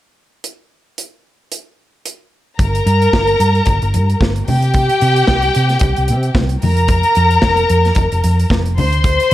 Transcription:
0.44 closed hi-hat medium
0.98 closed hi-hat medium
1.52 closed hi-hat medium
2.06 closed hi-hat medium
2.59 2.79 G1 medium
2.59 4.18 A#4 medium
2.59 4.17 A#5 medium
2.59 kick loud
2.59 closed hi-hat medium
2.59 muted conga soft
2.75 closed hi-hat soft
2.86 3.06 G2 loud
2.86 closed hi-hat medium
3.02 closed hi-hat soft
3.13 3.33 G1 medium
3.13 kick medium
3.13 snare loud
3.13 high conga medium
3.27 closed hi-hat soft
3.40 3.60 G2 medium
3.40 closed hi-hat medium
3.55 closed hi-hat soft
3.66 3.78 G1 medium
3.66 kick medium
3.66 closed hi-hat medium
3.66 muted conga medium
3.82 3.96 G1 medium
3.82 closed hi-hat soft
3.94 4.14 G2 medium
3.94 closed hi-hat medium
3.94 muted conga soft
4.10 closed hi-hat soft
4.21 4.41 G1 medium
4.21 kick loud
4.21 snare loud
4.21 high conga medium
4.36 closed hi-hat soft
4.47 4.88 C3 medium
4.47 6.32 G4 medium
4.47 6.32 G5 loud
4.47 open hi-hat soft
4.47 high conga medium
4.62 closed hi-hat soft
4.74 kick loud
4.74 closed hi-hat medium
4.74 muted conga soft
4.89 closed hi-hat soft
5.01 5.22 C3 loud
5.01 closed hi-hat medium
5.16 closed hi-hat soft
5.27 5.48 C2 medium
5.27 kick loud
5.27 snare loud
5.27 high conga medium
5.42 closed hi-hat soft
5.55 5.76 C3 medium
5.55 closed hi-hat medium
5.69 snare soft
5.69 closed hi-hat soft
5.79 5.93 C2 loud
5.79 kick loud
5.79 closed hi-hat medium
5.79 muted conga medium
5.96 6.11 C2 medium
5.96 closed hi-hat soft
6.08 6.29 C3 medium
6.08 closed hi-hat medium
6.23 closed hi-hat soft
6.35 6.55 C2 loud
6.35 kick loud
6.35 snare loud
6.35 high conga medium
6.49 closed hi-hat soft
6.62 7.03 F2 medium
6.62 8.47 A#4 medium
6.62 8.47 A#5 medium
6.62 open hi-hat medium
6.62 high conga medium
6.77 closed hi-hat soft
6.88 kick loud
6.88 closed hi-hat medium
6.88 muted conga soft
7.03 closed hi-hat soft
7.15 7.37 F2 loud
7.15 closed hi-hat medium
7.31 closed hi-hat soft
7.42 7.63 F1 medium
7.42 kick medium
7.42 snare loud
7.42 high conga medium
7.57 closed hi-hat soft
7.70 7.90 F2 medium
7.70 closed hi-hat medium
7.85 snare soft
7.85 closed hi-hat soft
7.95 8.08 F1 loud
7.95 kick loud
7.95 closed hi-hat medium
7.95 muted conga medium
8.12 8.21 F1 medium
8.12 closed hi-hat soft
8.24 8.44 F2 loud
8.24 closed hi-hat medium
8.24 muted conga soft
8.39 closed hi-hat soft
8.50 8.79 F1 loud
8.50 kick loud
8.50 snare loud
8.50 high conga medium
8.66 closed hi-hat soft
8.78 9.17 D2 medium
8.78 9.34 C5 medium
8.78 9.34 C6 loud
8.78 open hi-hat medium
8.78 high conga medium
8.93 closed hi-hat soft
9.04 kick loud
9.04 closed hi-hat medium
9.04 muted conga soft
9.20 closed hi-hat soft

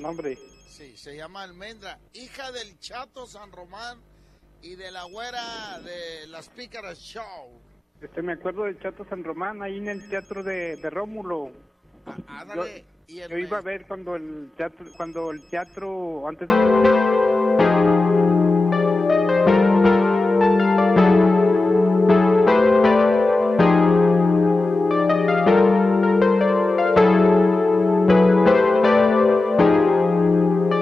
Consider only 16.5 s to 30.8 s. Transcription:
16.50 16.76 A3 medium
16.50 16.76 G4 medium
16.50 16.77 B4 medium
16.50 16.77 C5 medium
16.50 16.63 E5 medium
16.84 17.59 A3 medium
16.84 17.58 G4 medium
16.84 17.59 B4 medium
16.84 17.59 C5 medium
17.59 18.79 F3 medium
17.59 18.79 D#4 medium
17.59 18.79 G4 medium
17.59 18.79 G#4 medium
18.72 19.07 D5 medium
19.10 19.27 D#5 medium
19.29 19.64 C5 medium
19.46 19.76 G3 medium
19.46 19.76 F4 medium
19.46 19.77 A4 medium
19.46 19.77 A#4 medium
19.84 20.96 G3 medium
19.84 20.97 F4 medium
19.84 20.97 A4 medium
19.84 20.97 A#4 medium
20.41 20.58 A5 medium
20.59 20.77 F5 medium
20.78 21.13 D5 medium
20.96 21.86 F#3 medium
20.96 21.87 E4 medium
20.96 21.87 G#4 medium
20.96 21.87 A4 medium
22.09 22.39 F#3 medium
22.09 22.39 E4 medium
22.09 22.39 G#4 medium
22.09 22.39 A4 medium
22.47 22.76 A3 medium
22.47 22.77 G4 medium
22.47 22.77 B4 medium
22.47 22.77 C5 medium
22.84 23.59 A3 medium
22.84 23.59 G4 medium
22.84 23.59 B4 medium
22.84 23.59 D5 medium
23.59 24.79 F3 medium
23.59 24.79 D#4 medium
23.59 24.79 G4 medium
23.59 24.79 G#4 medium
24.91 25.08 D5 medium
25.09 25.27 D#5 medium
25.28 25.63 F5 medium
25.46 25.76 G3 medium
25.46 25.76 F4 medium
25.46 25.77 A4 medium
25.46 25.77 A#4 medium
26.03 26.21 A#4 medium
26.22 26.39 C5 medium
26.41 26.76 D5 medium
26.78 27.14 F5 medium
26.96 27.86 F#3 medium
26.96 27.86 E4 medium
26.96 27.87 G#4 medium
26.96 27.87 A4 loud
28.08 28.38 F#3 medium
28.08 28.39 E4 medium
28.08 28.39 G#4 medium
28.08 28.39 B4 medium
28.46 28.76 A3 medium
28.46 28.76 G4 medium
28.46 28.76 B4 medium
28.46 28.77 C5 medium
28.83 29.58 A3 medium
28.83 29.58 G4 medium
28.83 29.59 B4 medium
28.83 29.59 D5 medium
29.58 30.79 F3 medium
29.58 30.79 D#4 medium
29.58 30.79 G4 medium
29.58 30.79 G#4 medium
30.71 30.82 D5 medium

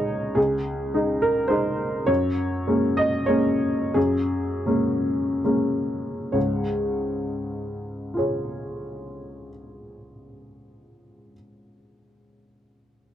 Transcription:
0.00 0.36 C#2 soft
0.00 0.40 G#3 soft
0.00 0.40 D#4 soft
0.00 0.39 C#5 medium
0.00 0.40 D#5 medium
0.35 0.92 C#2 soft
0.35 0.93 G#4 soft
0.94 1.47 G#3 soft
0.94 1.47 D#4 soft
1.22 1.51 A#4 medium
1.48 2.04 G#3 soft
1.48 2.04 D#4 soft
1.48 2.07 C5 medium
2.06 2.66 F#2 soft
2.06 2.98 C#5 medium
2.67 3.26 G#3 soft
2.67 3.26 A#3 soft
2.67 3.26 C#4 soft
2.97 3.29 D#5 medium
3.26 3.90 G#3 soft
3.26 3.90 A#3 soft
3.26 3.91 C#4 soft
3.26 3.94 C#5 medium
3.94 4.64 F#2 soft
3.94 4.65 G#4 medium
4.66 5.41 G#3 soft
4.66 5.41 A#3 soft
4.66 5.41 C#4 soft
5.44 6.31 G#3 soft
5.44 6.31 A#3 soft
5.44 6.31 C#4 soft
6.32 9.50 C#2 soft
6.32 9.51 G#2 soft
6.32 8.17 C#5 soft
8.14 11.30 F4 soft
8.14 11.33 G#4 soft
8.18 11.35 C#5 soft

